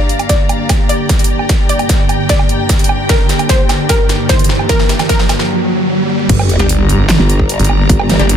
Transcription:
Already playing: ambient pad G2 D3 A#3 G4, string section G4 D5 F5 A#5, synth pluck D5, riser
0.09 closed hi-hat
0.19 closed hi-hat, low woodblock
0.29 synth pluck D5, kick, snare, closed hi-hat
0.49 closed hi-hat, low woodblock
0.69 kick, snare, closed hi-hat, low woodblock
0.89 synth pluck D5, closed hi-hat
0.96 string section G5
1.09 kick, snare, closed hi-hat
1.19 closed hi-hat
1.24 closed hi-hat
1.39 low woodblock
1.49 kick, snare, closed hi-hat
1.69 synth pluck D5, closed hi-hat
1.79 closed hi-hat, low woodblock
1.89 kick, snare, closed hi-hat
2.09 closed hi-hat, low woodblock
2.29 synth pluck D5, kick, snare, closed hi-hat
2.39 low woodblock
2.49 closed hi-hat
2.69 kick, snare, closed hi-hat
2.79 closed hi-hat
2.84 closed hi-hat
2.89 low woodblock
3.09 synth pluck A#4, kick, snare, closed hi-hat
3.29 snare, closed hi-hat
3.39 closed hi-hat, low woodblock
3.49 synth pluck C5, kick, snare, closed hi-hat
3.69 snare, closed hi-hat, low woodblock
3.89 synth pluck A#4, kick, snare, closed hi-hat, low woodblock
4.09 snare, closed hi-hat
4.29 synth pluck C5, kick, snare, closed hi-hat
4.39 closed hi-hat
4.44 closed hi-hat
4.49 snare
4.59 low woodblock
4.69 synth pluck A#4, kick, snare, closed hi-hat
4.79 snare
4.89 snare, closed hi-hat
4.99 snare, closed hi-hat, low woodblock
5.09 synth pluck A#4, kick, snare, closed hi-hat
5.19 snare
5.29 snare, closed hi-hat, low woodblock
5.39 snare
6.09 high tom
6.19 mid tom
6.29 wobble bass G1, ambient pad D3 G3 A#3, string section G4, kick, closed hi-hat, crash, sub drop
6.39 low woodblock
6.45 string section D5
6.49 closed hi-hat
6.59 detuned saw bass G1, synth stab G3 D4 G4, closed hi-hat
6.69 closed hi-hat
6.77 string section A#5
6.89 closed hi-hat
7.09 snare, clap, closed hi-hat
7.19 wobble bass G1
7.29 closed hi-hat
7.39 kick
7.49 closed hi-hat
7.59 detuned saw bass G1, closed hi-hat
7.64 closed hi-hat
7.69 low woodblock
7.79 detuned saw bass G1
7.89 wobble bass G1, kick, closed hi-hat
7.99 low woodblock
8.09 snare, closed hi-hat
8.19 detuned saw bass G1, synth stab G3 D4 G4, closed hi-hat
8.29 closed hi-hat

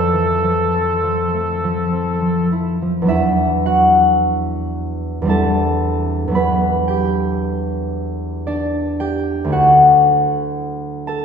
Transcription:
Already playing: harp F2 F3 A3 E4 F4 B4 C5 D5 F5 A5 C6, cor anglais A4
0.13 harp E3
0.43 harp F3
0.76 harp C4
1.03 harp F3
1.33 harp A3
1.64 harp F3
1.92 harp C4
2.21 harp F3
2.52 harp E4
2.82 harp F3
3.02 harp E2 F#3 B3
3.07 harp D4 E4 E5
3.66 harp F#4 F#5
5.22 harp E2 G3 C4
5.28 harp D4 E4 A4 A5
6.28 harp E2 F#3 B3
6.32 harp D4 E4 B4 B5
6.88 harp G4 G5
8.47 harp D4 D5
9.00 harp G4 G5
9.44 harp D2 A3 D4
9.49 harp E4 F#4 F#5
11.07 harp A4 A5

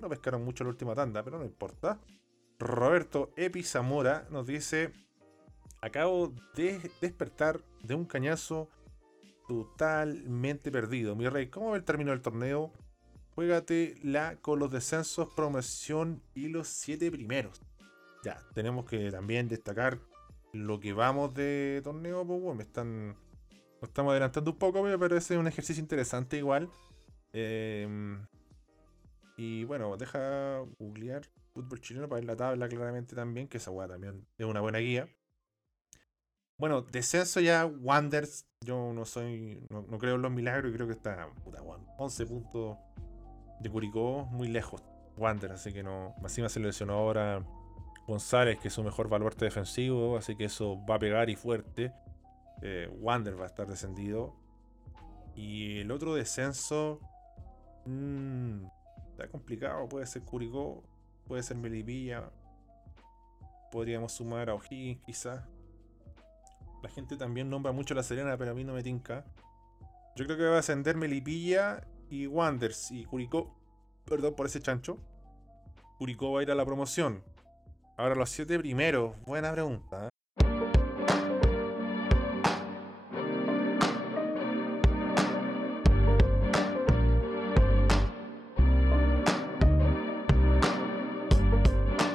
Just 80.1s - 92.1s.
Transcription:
80.39 string section G2 G3 A#3 D4 D5, kick
80.61 upright piano A#3 A#4
80.74 upright piano C4 C5, kick
80.95 string section G2 G3 A#3 D4 D5
81.08 upright piano D4 D5, finger snap, snare, clap
81.30 upright piano C4 C5
81.41 string section G2 G3 A#3 D4 D5, upright piano A#3 A#4, kick
81.75 string section G2 G3 A#3 D4 D5
82.11 upright piano C4 C5, kick
82.44 finger snap, snare, clap
83.12 string section C3 D#3 G3 A#3 D5
83.48 upright piano D4 D5
83.81 finger snap, snare, clap
84.16 upright piano D#4 D#5
84.35 string section C3 G3 A#3 D#4 D5
84.81 string section C3 G3 A#3 D#4 D5, kick
85.17 finger snap, snare, clap
85.84 fingered electric bass G1, string section G2 G3 A#3 D4 D5, kick
86.07 upright piano A#3 A#4
86.19 upright piano C4 C5, kick
86.40 string section G2 G3 A#3 D4 D5
86.53 upright piano D4 D5, finger snap, snare, clap
86.75 upright piano C4 C5
86.87 fingered electric bass A#1, string section G2 G3 A#3 D4 D5, upright piano A#3 A#4, kick
87.20 string section G2 G3 A#3 D4 D5
87.56 fingered electric bass G1, upright piano C4 C5, kick
87.90 finger snap, snare, clap
88.57 fingered electric bass C2, string section C3 D#3 G3 A#3 D5
88.92 upright piano D4 D5
89.26 finger snap, snare, clap
89.61 fingered electric bass D2, upright piano D#4 D#5, kick
89.80 string section C3 G3 A#3 D#4 D5
90.27 fingered electric bass C2, string section C3 G3 A#3 D#4 D5, kick
90.63 finger snap, snare, clap
91.29 fingered electric bass G1, string section G2 G3 A#3 D4 D5, kick, closed hi-hat
91.52 upright piano A#3 A#4
91.65 upright piano C4 C5, kick, closed hi-hat, shaker
91.85 string section G2 G3 A#3 D4 D5
91.98 upright piano D4 D5, finger snap, snare, clap, closed hi-hat

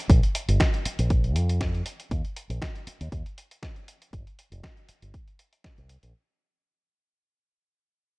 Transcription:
0.09 fingered electric bass A#1, kick, closed hi-hat
0.23 closed hi-hat
0.35 closed hi-hat
0.48 fingered electric bass G1, closed hi-hat
0.60 kick, snare, closed hi-hat
0.74 closed hi-hat
0.85 muted fingered electric bass stroke, closed hi-hat
0.99 fingered electric bass A#1, closed hi-hat
1.10 kick, closed hi-hat
1.24 closed hi-hat
1.36 fingered electric bass F2, closed hi-hat
1.49 closed hi-hat
1.61 kick, snare, closed hi-hat
1.74 closed hi-hat
1.86 closed hi-hat
2.00 closed hi-hat
2.11 fingered electric bass D#2, kick, closed hi-hat
2.25 closed hi-hat
2.36 closed hi-hat
2.50 fingered electric bass A#1, closed hi-hat
2.62 kick, snare, closed hi-hat
2.75 closed hi-hat
2.87 muted fingered electric bass stroke, closed hi-hat
3.01 fingered electric bass D#2, closed hi-hat
3.12 fingered electric bass D#2, kick, closed hi-hat
3.26 closed hi-hat
3.38 closed hi-hat
3.51 closed hi-hat
3.63 kick, snare, closed hi-hat
3.76 closed hi-hat
3.88 closed hi-hat
4.02 closed hi-hat
4.13 fingered electric bass G1, kick, closed hi-hat
4.27 closed hi-hat
4.39 closed hi-hat
4.52 fingered electric bass F1, closed hi-hat
4.64 kick, snare, closed hi-hat
4.77 closed hi-hat
4.89 muted fingered electric bass stroke, closed hi-hat
5.02 fingered electric bass G1, closed hi-hat
5.14 kick, closed hi-hat
5.28 closed hi-hat
5.39 closed hi-hat
5.53 closed hi-hat
5.64 kick, snare, closed hi-hat
5.78 fingered electric bass C2, closed hi-hat
5.89 closed hi-hat
6.03 fingered electric bass A#1, closed hi-hat

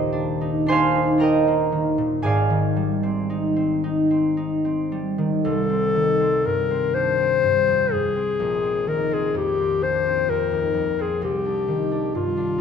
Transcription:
Already playing: harp D#1 D#2 A#2 D#3 A#3 G4 C5 D#5 G5
0.13 harp D4
0.41 harp D#4
0.66 harp D4 C5 G#5 C6
0.72 harp F5
0.95 harp D#4
1.18 harp D4 A#4 G5 A#5
1.23 harp D#5
1.48 harp A#3
1.72 harp D#3
1.98 harp A#2
2.22 harp G#1 G#2 G#4 D5 F5 G#5
2.50 harp D#3
2.76 harp G3
3.03 harp C4
3.30 harp D#4
3.56 harp C4
3.84 harp D#4
4.11 harp C4
4.37 harp D#4
4.65 harp C4
4.92 harp G3
5.18 harp D#3
5.45 harp C2, clarinet A4
5.69 harp C4
5.95 harp D#3
6.20 harp C4
6.45 harp G2, clarinet A#4
6.71 harp C4
6.94 harp D4, clarinet C5
7.18 harp C4
7.43 harp G2
7.67 harp F2
7.92 harp G2, clarinet G#4
8.16 harp C4
8.40 harp A#1
8.63 harp C4
8.87 harp D#3, clarinet A#4
9.11 harp C4, clarinet G#4
9.34 harp F2, clarinet G4
9.58 harp C4
9.82 harp D4, clarinet C5
10.06 harp C4
10.28 harp F2, clarinet A#4
10.51 harp D#2
10.74 harp F2
10.99 harp C4, clarinet G#4
11.22 harp C2, clarinet G4
11.45 harp D4
11.68 harp D#3
11.92 harp D4
12.15 harp G2, clarinet F4
12.37 harp D4

